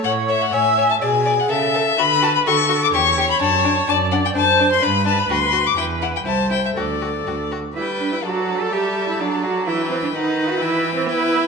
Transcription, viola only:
X:1
M:2/4
L:1/8
Q:1/4=126
K:A
V:1 name="Viola"
c2 e2 | G2 A2 | B2 A2 | c4 |
[K:G] d2 c2 | B4 | B2 c2 | A3 z |
G,2 F,2 | G,2 F,2 | E,2 ^D,2 | E,2 E2 |]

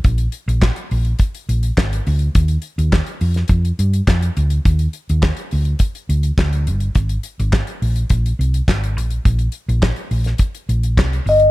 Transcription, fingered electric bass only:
X:1
M:4/4
L:1/16
Q:1/4=104
K:Eb
V:1 name="Fingered electric bass" clef=bass
B,,,2 z B,,,2 z B,,,2 z2 B,,,2 A,,,2 D,,2 | E,,2 z E,,2 z F,,2 F,,2 G,,2 F,,2 D,,2 | E,,2 z E,,2 z D,,2 z2 D,,2 D,,2 G,,,2 | A,,,2 z A,,,2 z B,,,2 B,,,2 C,,2 A,,,2 B,,,2 |
B,,,2 z B,,,2 z B,,,2 z2 B,,,2 C,,2 G,,,2 |]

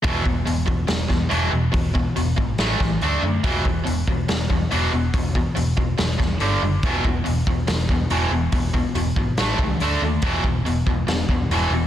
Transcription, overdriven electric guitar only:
X:1
M:4/4
L:1/8
Q:1/4=142
K:A
V:1 name="Overdriven electric guitar" clef=bass
[E,,B,,E,] [E,,B,,] [E,,B,,] [E,,B,,] [E,,B,,] [E,,B,,] [E,,B,,E,] [E,,B,,] | [E,,B,,] [E,,B,,] [E,,B,,] [E,,B,,] [A,,E,A,] [A,,E,] [D,A,D] [D,A,] | [E,,B,,E,] [E,,B,,] [E,,B,,] [E,,B,,] [E,,B,,] [E,,B,,] [E,,B,,E,] [E,,B,,] | [E,,B,,] [E,,B,,] [E,,B,,] [E,,B,,] [E,,B,,] [E,,B,,] [=G,,D,=G,] [G,,D,] |
[E,,B,,E,] [E,,B,,] [E,,B,,] [E,,B,,] [E,,B,,] [E,,B,,] [E,,B,,E,] [E,,B,,] | [E,,B,,] [E,,B,,] [E,,B,,] [E,,B,,] [A,,E,A,] [A,,E,] [D,A,D] [D,A,] | [E,,B,,E,] [E,,B,,] [E,,B,,] [E,,B,,] [E,,B,,] [E,,B,,] [E,,B,,E,] [E,,B,,] |]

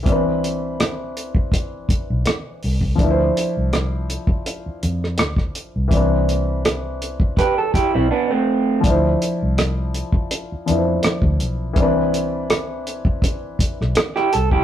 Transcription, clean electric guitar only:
X:1
M:4/4
L:1/16
Q:"Swing 16ths" 1/4=82
K:C
V:1 name="Clean electric guitar"
z16 | z16 | z8 [GB] A [EG] [CE] [B,D] [A,C]3 | z16 |
z12 z [EG] A [EG] |]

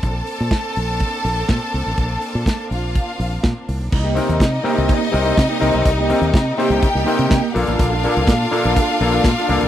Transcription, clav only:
X:1
M:4/4
L:1/8
Q:1/4=124
K:Cdor
V:1 name="Clav"
z8 | z8 | z [C,CEB] z [C,CEB] z [C,CEB] z [C,CEB] | z [C,CEB] z [C,CEc] z [C,CEB] z [B,,B,DA]- |
[B,,B,DA] [B,,B,DA] z [B,,B,DA] z [B,,B,DA] z [B,,B,DA] |]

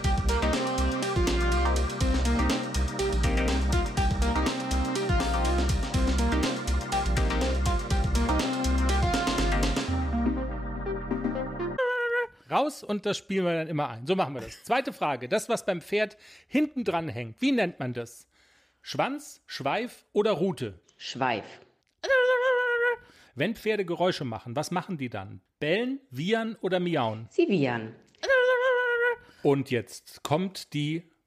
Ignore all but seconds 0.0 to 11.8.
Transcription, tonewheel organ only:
X:1
M:4/4
L:1/8
Q:"Swing 16ths" 1/4=122
K:Cm
V:1 name="Tonewheel organ"
G8 | E8- | E8 | F8- |
F8 | E8 |]
V:2 name="Tonewheel organ" clef=bass
[C,G,B,]8- | [C,G,B,]8- | [C,G,B,]8- | [C,G,B,]8- |
[C,G,B,]8 | [C,G,B,]8 |]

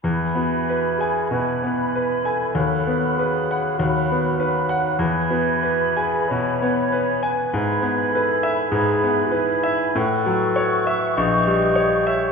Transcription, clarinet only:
X:1
M:4/4
L:1/8
Q:1/4=98
K:E
V:1 name="Clarinet"
E F2 G B3 A- | A2 G2 F2 D2 | E F2 G c3 B- | B z A2 G2 E2 |
A3 e d3 c |]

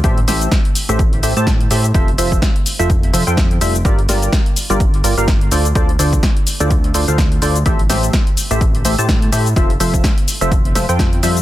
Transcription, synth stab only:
X:1
M:4/4
L:1/16
Q:"Swing 16ths" 1/4=126
K:Aphr
V:1 name="Synth stab"
[A,GAce] z [A,GAce]2 z3 [A,GAce] z2 [A,GAce] [A,GAca] z2 [GAce] z | [F,FAce] z [F,FAce]2 z3 [F,FAce] z2 [F,FAce] [F,FAcg] z2 [G,FAce] z | [G,FGBd] z [G,FGBd]2 z3 [G,FGBd] z2 [G,FGBd] [G,FGBf] z2 [D,FAcd] z | [D,FAcd] z [D,FAcd]2 z3 [D,FAcd] z2 [D,FAcd] [D,FAcf] z2 [FAcd] z |
[A,GAce] z [A,GAce]2 z3 [A,GAce] z2 [A,GAce] [A,GAca] z2 [GAce] z | [F,FAce] z [F,FAce]2 z3 [F,FAce] z2 [F,FAce] [F,FAcg] z2 [G,FAce] z |]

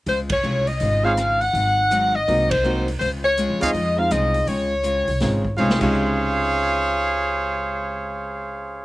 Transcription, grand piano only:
X:1
M:4/4
L:1/8
Q:"Swing" 1/4=163
K:Db
V:1 name="Grand piano"
z4 z [A,CEF] z2 | z4 [B,CEG] z [B,CEG] z | z3 [A,CEF] z [A,CEF]3 | z4 [A,CEF] z [A,CEF] [C,D,A,EF]- |
[C,D,A,EF]8- | [C,D,A,EF]8 |]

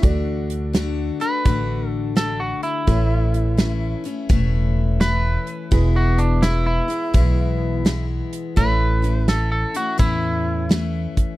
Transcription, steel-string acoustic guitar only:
X:1
M:4/4
L:1/8
Q:"Swing" 1/4=84
K:D
V:1 name="Steel-string acoustic guitar"
[D,A,DF]2 [D,A,DF] [A,DF] [D,A,DF]2 [D,A,DF]2 | [A,,E,A,CE]2 [E,A,CE] [A,CE] [A,,E,A,CE]2 [E,A,CE]2 | [E,,B,,E,^G,B,E]2 [E,G,B,E] [E,G,B,E] [E,,B,,E,G,B,E]2 [E,G,B,E]2 | [A,,E,A,CE] [A,CE] [E,A,CE] [A,CE] [A,,E,A,CE]2 [E,A,CE]2 |]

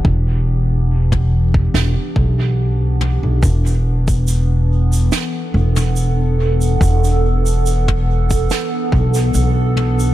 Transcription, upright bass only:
X:1
M:4/4
L:1/16
Q:"Swing 16ths" 1/4=71
K:Bphr
V:1 name="Upright bass" clef=bass
E,,,8 E,,, z B,,,4- B,,, B,,, | E,,,8 z2 E,,,6 | E,,,8 z2 B,,,2 B,,,4 |]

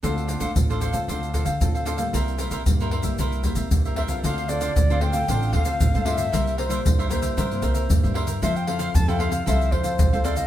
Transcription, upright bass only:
X:1
M:4/4
L:1/16
Q:1/4=114
K:Dm
V:1 name="Upright bass" clef=bass
D,,3 D,, A,,,3 D,, D,,3 D, D,,4 | C,,3 C,, G,,3 C,, C,,3 C, C,,4 | D,,4 D,,4 A,,,2 D,,2 A,,, G,,3 | C,,4 C,,4 G,,2 C,,2 G,, G,,3 |
F,,4 F,,4 C,,2 F,,2 C,, C,,3 |]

